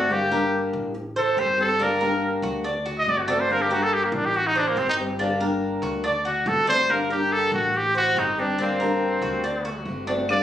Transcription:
0.00 0.68 G1 medium
0.00 0.30 D4 medium
0.00 0.14 F#4 medium
0.09 0.30 D3 medium
0.09 0.30 G3 medium
0.09 0.30 A#3 medium
0.09 0.30 D4 medium
0.09 0.29 G4 medium
0.09 0.54 G4 medium
0.30 0.93 G3 medium
0.30 0.94 A#3 medium
0.30 0.94 D4 medium
0.30 0.93 G4 medium
0.30 0.73 A#4 medium
0.73 1.33 A1 loud
0.94 muted steel-string acoustic guitar stroke medium
1.16 1.41 A4 medium
1.16 1.37 C5 medium
1.36 2.37 G1 medium
1.36 1.57 D#3 soft
1.36 1.58 G3 medium
1.36 1.57 C4 soft
1.36 1.79 G4 medium
1.36 1.56 G4 medium
1.36 1.60 C5 loud
1.58 1.78 G3 medium
1.58 1.79 C4 medium
1.58 1.79 G4 medium
1.58 1.84 A4 medium
1.79 2.00 D3 medium
1.79 2.00 G3 medium
1.79 2.01 A#3 medium
1.79 2.00 D4 medium
1.79 2.00 G4 medium
1.79 2.24 A#4 medium
2.01 2.64 G3 medium
2.01 2.64 A#3 medium
2.01 2.64 D4 medium
2.01 2.64 G4 medium
2.01 2.42 A#4 medium
2.42 3.03 D2 loud
2.42 2.64 F#4 medium
2.64 2.85 D4 medium
2.64 muted steel-string acoustic guitar stroke medium
2.86 3.27 F#4 medium
2.98 3.11 D#5 medium
3.06 4.07 G1 medium
3.06 3.27 D3 soft
3.06 3.28 A3 medium
3.06 3.27 C4 medium
3.06 3.26 F#4 medium
3.06 3.20 D5 medium
3.19 3.31 F#4 medium
3.27 3.49 A3 medium
3.27 3.49 C4 medium
3.27 3.69 D4 loud
3.27 3.48 F#4 medium
3.27 3.42 A4 medium
3.40 3.53 C5 medium
3.49 3.69 D3 medium
3.49 3.70 G3 medium
3.49 3.70 A#3 medium
3.49 3.69 D4 medium
3.49 3.68 G4 medium
3.49 3.63 A#4 medium
3.62 3.74 G4 medium
3.69 4.33 G3 medium
3.69 4.34 A#3 medium
3.69 4.33 D4 medium
3.69 3.85 F#4 medium
3.69 4.33 G4 medium
3.69 4.12 A#4 medium
3.83 3.95 A4 medium
3.93 4.06 G4 medium
4.05 4.16 A#3 medium
4.12 4.72 A1 loud
4.12 4.27 D4 medium
4.26 4.38 G4 medium
4.34 4.48 F#4 medium
4.34 muted steel-string acoustic guitar stroke medium
4.47 4.59 D#4 medium
4.55 4.69 D4 medium
4.55 4.76 C5 medium
4.68 4.80 A#3 medium
4.76 5.76 G1 medium
4.76 4.97 D#3 soft
4.76 4.97 G3 medium
4.76 4.97 C4 medium
4.76 4.88 C4 medium
4.76 5.18 G4 medium
4.76 4.96 G4 soft
4.89 4.95 D#4 medium
4.97 5.18 G3 medium
4.97 5.19 C4 medium
4.97 5.18 G4 medium
5.19 5.39 D3 medium
5.19 5.40 G3 medium
5.19 5.40 A#3 medium
5.19 5.40 D4 medium
5.19 5.39 G4 medium
5.40 6.04 G3 medium
5.40 6.04 A#3 medium
5.40 6.04 D4 medium
5.40 6.03 G4 medium
5.40 5.82 A#4 medium
5.82 6.42 D2 loud
5.82 6.03 F#4 medium
6.04 6.25 D4 medium
6.04 6.25 D5 medium
6.04 muted steel-string acoustic guitar stroke medium
6.25 6.66 F#4 medium
6.25 6.49 F#4 medium
6.46 7.46 G1 loud
6.46 6.67 D3 medium
6.46 6.67 A3 soft
6.46 6.67 C4 soft
6.46 6.66 F#4 medium
6.46 6.68 A4 medium
6.67 6.89 A3 medium
6.67 6.89 C4 medium
6.67 7.09 D4 medium
6.67 6.88 F#4 medium
6.67 6.92 C5 loud
6.89 7.09 D3 medium
6.89 7.10 G3 medium
6.89 7.10 A#3 medium
6.89 7.09 D4 medium
6.89 7.08 G4 medium
6.89 7.11 A#4 medium
7.10 7.73 G3 medium
7.10 7.73 A#3 medium
7.10 7.73 D4 medium
7.10 7.73 G4 medium
7.10 7.34 G4 medium
7.10 7.52 A#4 medium
7.33 7.53 A4 loud
7.52 8.12 A1 loud
7.52 7.78 F#4 medium
7.73 7.96 G4 medium
7.73 muted steel-string acoustic guitar stroke medium
7.95 8.20 F#4 loud
7.95 8.16 C5 medium
8.15 9.16 G1 medium
8.15 8.37 D#3 soft
8.15 8.37 G3 soft
8.15 8.37 C4 soft
8.15 8.41 D#4 medium
8.15 8.58 G4 medium
8.15 8.37 G4 medium
8.38 8.58 G3 medium
8.38 8.59 C4 medium
8.38 8.60 D4 medium
8.38 8.58 G4 medium
8.58 8.79 D3 medium
8.58 8.79 G3 medium
8.58 8.80 A#3 medium
8.58 9.84 C4 medium
8.58 8.79 D4 medium
8.58 8.78 G4 medium
8.80 9.44 G3 medium
8.80 9.44 A#3 medium
8.80 9.43 D4 medium
8.80 9.43 G4 medium
8.80 9.21 A#4 medium
9.22 9.82 D2 loud
9.22 9.43 F#4 medium
9.44 9.64 D4 medium
9.44 muted steel-string acoustic guitar stroke medium
9.65 10.06 F#4 medium
9.85 10.43 G1 medium
9.85 10.07 D3 soft
9.85 10.07 A3 medium
9.85 10.07 C4 medium
9.85 10.06 F#4 medium
10.07 10.29 A3 medium
10.07 10.28 C4 medium
10.07 10.43 D4 medium
10.07 10.28 F#4 medium
10.28 10.43 D3 medium
10.28 10.43 G3 medium
10.28 10.43 A#3 medium
10.28 10.43 D4 medium
10.28 10.43 G4 medium
10.28 10.43 D5 medium
10.28 claves medium

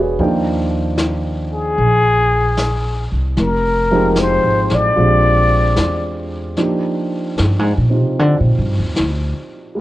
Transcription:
0.00 0.16 E1 medium
0.00 0.20 G#3 medium
0.00 0.20 B3 soft
0.00 0.19 D4 soft
0.00 0.21 E4 soft
0.00 0.21 F#4 medium
0.00 0.28 G#4 soft
0.00 0.21 B4 soft
0.00 0.21 C#5 soft
0.00 0.21 D5 soft
0.19 1.74 D#2 medium
0.19 3.37 F3 soft
0.19 3.37 A#3 soft
0.19 3.37 D4 soft
0.19 3.38 D#4 soft
0.19 3.37 G5 soft
0.19 brush sweep soft
0.98 snare soft
0.98 hi-hat pedal soft
1.54 3.08 G#4 loud
1.78 3.07 A#1 medium
1.78 brush sweep soft
2.57 snare soft
2.57 hi-hat pedal soft
3.12 3.35 C2 medium
3.37 4.39 F1 medium
3.37 brush sweep soft
3.37 snare soft
3.42 4.21 A#4 medium
3.91 4.97 F3 medium
3.91 4.95 G#3 soft
3.91 4.97 C4 soft
3.91 4.97 D#4 soft
3.91 4.98 G4 medium
4.16 4.76 C5 medium
4.16 snare soft
4.16 hi-hat pedal soft
4.44 4.69 G#1 medium
4.69 4.95 A1 medium
4.69 snare soft
4.75 6.34 D5 medium
4.96 5.73 A#1 medium
4.96 6.58 G#3 soft
4.96 6.59 C4 soft
4.96 6.58 F4 soft
4.96 brush sweep soft
5.00 6.56 D4 soft
5.00 6.58 G4 medium
5.76 6.54 E2 medium
5.76 snare soft
5.76 hi-hat pedal soft
6.57 9.77 F3 soft
6.57 9.75 A#3 soft
6.57 9.77 D4 soft
6.57 7.89 D#4 soft
6.57 7.91 G4 soft
6.57 brush sweep soft
6.57 snare soft
7.38 7.59 G2 medium
7.38 snare soft
7.59 7.77 G#2 medium
7.77 7.99 A#2 medium
7.90 9.76 C4 soft
7.90 9.77 D#4 soft
7.90 9.77 F4 soft
7.90 9.78 G4 soft
7.99 8.19 C3 medium
8.17 8.40 D3 medium
8.17 brush sweep soft
8.40 8.58 A#2 medium
8.59 8.77 G2 medium
8.79 8.94 D#2 medium
8.96 9.31 D2 medium
8.96 snare soft
9.75 9.80 G#3 soft
9.75 9.80 A#3 soft
9.75 brush sweep soft

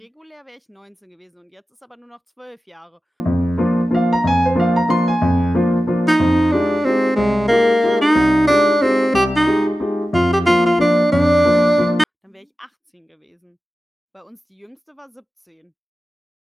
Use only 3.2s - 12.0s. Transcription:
3.25 3.53 F2 medium
3.58 3.79 F3 medium
3.58 3.79 A#3 medium
3.58 3.80 D4 medium
3.58 3.80 F4 medium
3.90 4.12 F3 medium
3.90 4.12 A#3 medium
3.90 4.12 D4 soft
3.90 4.12 F4 medium
3.94 4.12 F5 medium
4.13 4.24 A#5 medium
4.24 4.52 F2 medium
4.24 4.45 G#5 loud
4.46 4.57 C5 medium
4.55 4.77 F3 medium
4.55 4.77 A#3 medium
4.55 4.77 D4 medium
4.55 4.78 F4 medium
4.60 4.77 F5 medium
4.76 4.88 A#5 medium
4.88 5.10 F3 medium
4.88 5.10 A#3 soft
4.88 5.10 D4 soft
4.88 5.10 F4 medium
4.88 5.09 C6 loud
5.08 5.50 G#5 medium
5.22 5.49 F2 medium
5.54 5.76 F3 medium
5.54 5.76 A#3 medium
5.54 5.76 D4 medium
5.54 5.76 F4 medium
5.87 6.08 F3 medium
5.87 6.08 A#3 medium
5.87 6.09 D4 medium
5.87 6.09 F4 medium
6.08 6.54 D#4 medium
6.19 6.48 F2 medium
6.19 6.47 F3 medium
6.52 6.74 G#3 medium
6.52 6.86 D4 medium
6.52 6.74 D#4 soft
6.52 6.74 F4 medium
6.52 6.75 G4 medium
6.85 7.07 G#3 medium
6.85 7.15 C4 medium
6.85 7.07 D#4 soft
6.85 7.07 F4 soft
6.85 7.07 G4 medium
7.16 7.46 C2 medium
7.16 7.47 G#3 medium
7.48 7.72 G#3 medium
7.48 7.99 A#3 medium
7.48 7.72 D#4 soft
7.48 7.72 F4 medium
7.48 7.72 G4 medium
7.83 8.05 G#3 soft
7.83 8.05 D#4 soft
7.83 8.05 F4 soft
7.83 8.05 G4 medium
8.01 8.44 D#4 medium
8.15 8.44 C2 medium
8.47 8.70 G#3 medium
8.47 8.83 D4 medium
8.47 8.71 D#4 medium
8.47 8.71 F4 soft
8.47 8.71 G4 medium
8.81 9.03 G#3 soft
8.81 9.14 C4 medium
8.81 9.03 D#4 soft
8.81 9.03 F4 soft
8.81 9.04 G4 medium
9.14 9.42 C2 medium
9.14 9.24 G4 medium
9.36 9.66 D#4 medium
9.47 9.69 G#3 medium
9.47 9.69 D#4 soft
9.47 9.69 F4 soft
9.47 9.69 G4 medium
9.80 10.02 G#3 medium
9.80 10.02 D#4 soft
9.80 10.02 F4 soft
9.80 10.02 G4 soft
10.13 10.41 F2 medium
10.13 10.33 F4 medium
10.33 10.39 G4 medium
10.46 10.68 F3 medium
10.46 10.68 A#3 soft
10.46 10.68 D4 soft
10.46 10.65 F4 loud
10.46 10.68 F4 medium
10.66 10.78 F4 medium
10.78 11.00 F3 soft
10.78 11.00 A#3 soft
10.78 11.00 D4 soft
10.78 11.10 D4 medium
10.78 11.00 F4 medium
11.12 11.40 F2 medium
11.12 11.94 D4 loud
11.45 11.66 F3 medium
11.45 11.67 A#3 soft
11.45 11.67 D4 medium
11.45 11.67 F4 medium
11.78 11.99 F3 soft
11.78 11.99 A#3 soft
11.78 11.99 D4 soft
11.78 12.00 F4 medium
11.99 12.04 D#4 medium

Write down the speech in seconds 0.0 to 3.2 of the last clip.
regulär wäre ich 19 gewesen und jetzt ist aber nur noch 12 Jahre.